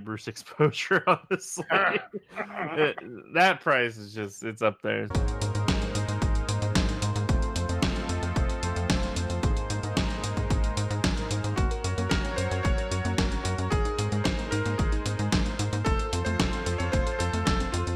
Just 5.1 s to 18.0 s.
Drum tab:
HH |xxxxxxxxxxxxxxxx|xxxxxxxxxxxxxxxx|xxxxxxxxxxxxxxxx|xxxxxxxxxxxxxxxx|
SD |----o-------o---|----o-------o---|----o-------o---|----o-------o---|
BD |o---o---o---o---|o---o---o---o---|o---o--oo---o---|o---o---o---o---|

HH |xxxxxxxxxxxxxxxx|xxxxxxxxxxxxxxxx|
SD |----o-------o---|----o-------o---|
BD |o---o---o---o---|o---o---o---o---|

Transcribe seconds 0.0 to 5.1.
Bruce exposure on the slate. that price is just it's up there.